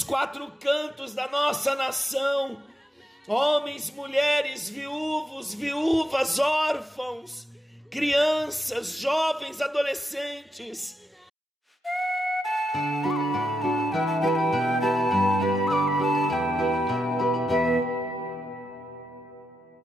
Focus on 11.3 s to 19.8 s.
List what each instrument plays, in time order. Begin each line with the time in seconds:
11.85 quena F#5
12.44 quena A5
12.74 nylon-string guitar D3, charango A4 D5 F#5
13.04 nylon-string guitar D4 F#4 A4, charango A4 D5 F#5, quena B5
13.10 quena D6
13.16 charango D5 F#5, quena B5
13.34 nylon-string guitar A2, charango A4 D5 F#5
13.62 nylon-string guitar D4 F#4 A4, charango A4 D5 F#5, quena A5
13.78 charango D5 F#5
13.92 nylon-string guitar E3, charango E4 B4 E5 G5 B5, quena G5
14.07 quena A5
14.21 nylon-string guitar E4 G4 B4, charango E4 E5 G5 B5, quena G5
14.28 quena A5
14.35 charango E4 E5 B5, quena G5
14.52 nylon-string guitar B2, charango E4 B4 E5 G5 B5
14.81 charango E4 E5 G5 B5, nylon-string guitar E4 G4 B4, quena A5
14.96 charango E4 E5 B5
15.11 nylon-string guitar G2, charango G4 B4 D5 G5 B5
15.40 nylon-string guitar D4 G4 B4, charango B4 D5 G5 B5, quena B5
15.55 charango B4 D5 B5
15.67 nylon-string guitar D3, charango G4 B4 D5 G5 B5, quena E6
15.73 quena D6
15.83 quena D6
15.88 quena B5
15.99 nylon-string guitar D4 G4 B4, charango B4 D5 G5 B5, quena A5
16.15 charango B4 D5 B5
16.29 nylon-string guitar E2, charango E4 G4 E5 G5 B5
16.33 quena G5
16.58 nylon-string guitar E4 G4 B4, charango E4 E5 G5 B5
16.73 charango E4 E5 B5
16.88 nylon-string guitar B2, charango E4 G4 E5 G5 B5
17.19 charango E4 E5 G5 B5, nylon-string guitar E4 G4 B4
17.34 charango E4 E5 B5
17.48 nylon-string guitar E2 B2 E3 B3 G4 B4, charango E4 G4 E5 G5 B5, quena E5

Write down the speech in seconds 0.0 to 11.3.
quatro cantos da nossa nação, homens, mulheres, viúvos, viúvas, órfãos, crianças, jovens, adolescentes,